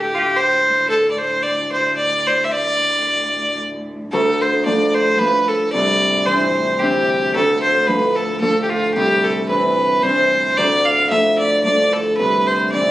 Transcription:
0.00 4.12 D2 medium
0.00 4.12 A2 medium
0.00 0.16 G4 medium
0.14 0.19 F4 medium
0.14 0.38 G4 medium
0.36 0.89 C5 medium
0.90 1.10 A4 medium
1.11 1.20 D5 medium
1.18 1.44 C5 medium
1.43 1.72 D5 medium
1.72 1.95 C5 medium
1.97 2.28 D5 medium
2.27 2.46 C5 medium
2.44 2.53 E5 medium
2.52 3.59 D5 medium
4.12 5.79 D2 medium
4.12 10.58 D2 medium
4.12 10.57 A2 medium
4.12 4.43 A4 medium
4.42 4.65 C5 medium
4.65 5.17 F3 soft
4.65 5.20 A3 soft
4.65 5.22 D4 soft
4.65 4.96 D5 medium
4.94 5.20 C5 medium
5.17 5.79 F3 soft
5.17 7.88 A3 soft
5.17 5.49 B4 medium
5.23 6.26 D4 soft
5.48 5.72 A4 medium
5.72 7.40 C2 medium
5.72 6.27 D5 medium
6.26 6.79 E3 soft
6.26 6.80 C4 soft
6.26 6.81 D4 soft
6.26 6.80 C5 medium
6.79 7.40 E3 soft
6.79 9.49 C4 soft
6.79 7.88 D4 medium
6.79 7.34 G4 medium
7.34 9.01 D2 medium
7.34 7.61 A4 loud
7.62 7.88 C5 medium
7.86 8.41 F3 soft
7.86 8.42 A3 soft
7.86 8.42 D4 soft
7.86 8.17 B4 medium
8.15 8.40 A4 medium
8.40 9.01 F3 soft
8.40 11.11 A3 soft
8.40 9.50 D4 soft
8.40 8.61 A4 loud
8.63 8.71 G4 medium
8.69 8.94 F4 medium
8.94 10.62 C2 medium
8.94 9.25 G4 medium
9.24 9.48 A4 medium
9.49 10.02 E3 soft
9.49 10.03 C4 soft
9.49 10.04 D4 soft
9.49 10.04 B4 medium
10.03 10.62 E3 soft
10.03 12.73 C4 soft
10.03 11.11 D4 soft
10.03 10.59 C5 medium
10.57 12.24 D2 medium
10.57 12.91 D2 medium
10.57 12.91 A2 medium
10.57 10.86 D5 loud
10.85 11.09 F5 medium
11.10 11.64 F3 soft
11.10 11.65 A3 soft
11.10 11.66 D4 soft
11.10 11.37 E5 medium
11.38 11.62 D5 medium
11.64 12.24 F3 soft
11.64 12.91 A3 soft
11.64 12.73 D4 soft
11.64 11.94 D5 medium
11.93 12.17 A4 medium
12.17 12.91 C2 medium
12.17 12.48 B4 medium
12.47 12.71 C5 medium
12.72 12.91 E3 soft
12.72 12.91 C4 soft
12.72 12.91 D4 soft
12.72 12.91 D5 medium

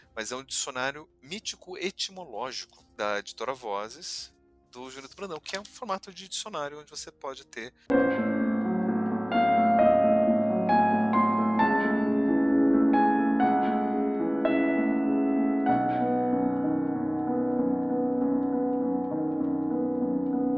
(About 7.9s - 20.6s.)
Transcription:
7.91 9.76 A1 soft
7.91 9.33 C5 medium
8.18 8.56 A3 soft
8.41 8.79 A2 soft
8.65 9.02 F#3 soft
8.88 9.25 A2 soft
9.11 9.48 A3 soft
9.32 9.71 A2 soft
9.32 9.79 F5 medium
9.57 9.94 A3 soft
9.79 10.17 A2 soft
9.79 10.70 D#5 medium
10.03 10.40 A3 soft
10.27 10.62 A2 soft
10.50 10.85 F#3 soft
10.69 11.07 A2 soft
10.69 11.15 G#5 medium
10.93 11.29 A3 soft
11.13 11.52 A2 soft
11.13 11.60 C6 medium
11.39 11.62 A3 soft
11.59 13.38 C#2 medium
11.59 12.95 A5 medium
11.84 12.20 A3 soft
12.07 12.42 C#3 soft
12.28 12.64 E3 soft
12.52 12.87 C#3 soft
12.73 13.09 A3 soft
12.93 13.33 C#3 soft
12.93 13.41 G#5 medium
13.19 13.42 A3 soft
13.40 15.65 C#2 medium
13.40 14.46 F#5 medium
13.67 14.08 A3 soft
13.94 14.36 C#3 soft
14.19 14.65 E3 soft
14.45 14.94 C#3 soft
14.45 15.67 E5 medium
14.77 15.25 A3 soft
15.07 15.56 C#3 soft
15.37 15.68 A3 soft
15.66 18.17 B1 soft
15.66 19.38 F#5 medium
16.00 16.51 B3 soft
16.32 16.83 F#2 soft
16.64 17.14 D#3 soft
16.95 17.46 F#2 soft
17.27 17.77 B3 soft
17.59 18.08 F#2 soft
17.90 18.39 B3 soft
18.21 18.69 F#2 soft
18.53 18.99 B3 soft
18.82 19.28 F#2 soft
19.11 19.58 D#3 soft
19.40 19.89 F#2 soft
19.70 20.20 B3 soft
20.02 20.50 F#2 soft
20.33 20.58 B3 soft

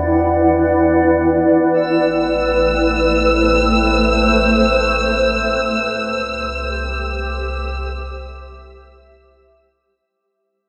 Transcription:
0.00 1.74 E2 medium
0.00 3.44 E4 medium
0.00 5.91 B4 medium
0.00 3.44 D5 medium
0.00 1.78 F#5 medium
0.00 7.56 G5 medium
1.79 5.87 A1 medium
1.79 5.94 A3 medium
1.79 10.09 E6 medium
2.11 7.58 A4 medium
2.57 10.06 C5 medium
5.91 10.00 C2 medium
5.91 10.06 G4 medium
7.77 10.06 E5 medium

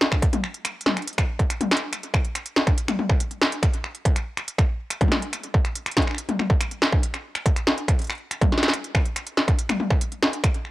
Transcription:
0.01 snare loud
0.12 finger snap medium
0.12 kick medium
0.22 kick loud
0.22 closed hi-hat medium
0.33 closed hi-hat medium
0.33 high tom medium
0.44 finger snap medium
0.54 closed hi-hat soft
0.65 finger snap medium
0.65 closed hi-hat medium
0.81 closed hi-hat medium
0.86 snare loud
0.86 high tom medium
0.97 finger snap medium
0.97 closed hi-hat soft
1.02 closed hi-hat soft
1.08 closed hi-hat medium
1.13 closed hi-hat soft
1.18 finger snap medium
1.18 kick medium
1.18 closed hi-hat medium
1.39 kick medium
1.39 closed hi-hat soft
1.50 finger snap medium
1.50 closed hi-hat medium
1.61 closed hi-hat medium
1.61 high tom loud
1.71 finger snap medium
1.71 snare loud
1.71 closed hi-hat medium
1.77 closed hi-hat medium
1.93 finger snap medium
1.93 closed hi-hat medium
2.03 closed hi-hat soft
2.14 finger snap medium
2.14 kick loud
2.25 closed hi-hat soft
2.35 finger snap medium
2.35 closed hi-hat medium
2.46 closed hi-hat medium
2.56 snare loud
2.67 finger snap medium
2.67 kick loud
2.67 closed hi-hat soft
2.78 closed hi-hat medium
2.88 finger snap medium
2.88 closed hi-hat soft
2.88 high tom loud
2.99 high tom medium
3.09 finger snap medium
3.09 kick loud
3.20 closed hi-hat medium
3.31 closed hi-hat soft
3.42 finger snap medium
3.42 snare loud
3.52 closed hi-hat medium
3.63 finger snap medium
3.63 kick loud
3.63 closed hi-hat medium
3.74 closed hi-hat soft
3.84 finger snap medium
3.95 closed hi-hat soft
4.05 kick loud
4.05 closed hi-hat medium
4.16 finger snap medium
4.16 closed hi-hat medium
4.37 finger snap medium
4.37 closed hi-hat soft
4.48 closed hi-hat medium
4.58 finger snap medium
4.58 kick loud
4.58 closed hi-hat soft
4.90 finger snap medium
4.90 closed hi-hat medium
5.01 kick loud
5.01 closed hi-hat soft
5.01 high tom medium
5.08 finger snap medium
5.08 snare loud
5.08 high tom medium
5.15 high tom medium
5.22 closed hi-hat medium
5.33 finger snap medium
5.33 closed hi-hat medium
5.43 closed hi-hat soft
5.54 kick loud
5.65 finger snap medium
5.65 closed hi-hat soft
5.75 closed hi-hat medium
5.86 finger snap medium
5.86 closed hi-hat medium
5.91 closed hi-hat soft
5.97 kick loud
5.97 snare loud
5.97 closed hi-hat soft
6.02 closed hi-hat soft
6.07 finger snap soft
6.11 finger snap soft
6.15 finger snap soft
6.15 closed hi-hat medium
6.29 closed hi-hat soft
6.29 high tom medium
6.39 finger snap medium
6.39 high tom medium
6.50 kick loud
6.61 finger snap medium
6.61 closed hi-hat medium
6.71 closed hi-hat soft
6.82 finger snap medium
6.82 snare loud
6.92 kick loud
7.03 closed hi-hat medium
7.14 finger snap soft
7.14 closed hi-hat soft
7.35 finger snap medium
7.35 closed hi-hat soft
7.46 kick loud
7.46 closed hi-hat medium
7.56 finger snap medium
7.56 closed hi-hat medium
7.67 snare loud
7.78 closed hi-hat soft
7.88 finger snap medium
7.88 kick loud
7.88 closed hi-hat medium
7.99 closed hi-hat soft
8.02 closed hi-hat soft
8.04 closed hi-hat soft
8.07 finger snap medium
8.07 closed hi-hat soft
8.10 closed hi-hat soft
8.15 closed hi-hat soft
8.18 closed hi-hat soft
8.31 finger snap medium
8.31 closed hi-hat medium
8.41 kick loud
8.41 closed hi-hat soft
8.41 high tom medium
8.52 snare medium
8.58 snare medium
8.63 finger snap medium
8.63 snare medium
8.63 closed hi-hat medium
8.68 snare loud
8.74 finger snap soft
8.74 closed hi-hat medium
8.84 closed hi-hat soft
8.95 finger snap medium
8.95 kick loud
9.05 closed hi-hat soft
9.16 finger snap medium
9.16 closed hi-hat medium
9.27 closed hi-hat medium
9.37 snare loud
9.48 finger snap soft
9.48 kick loud
9.48 closed hi-hat soft
9.59 closed hi-hat medium
9.69 finger snap medium
9.69 closed hi-hat soft
9.69 high tom loud
9.80 high tom medium
9.90 finger snap medium
9.90 kick loud
10.01 closed hi-hat medium
10.12 closed hi-hat soft
10.23 finger snap medium
10.23 snare loud
10.33 closed hi-hat medium
10.44 finger snap medium
10.44 kick loud
10.44 closed hi-hat medium
10.54 closed hi-hat soft
10.65 finger snap soft

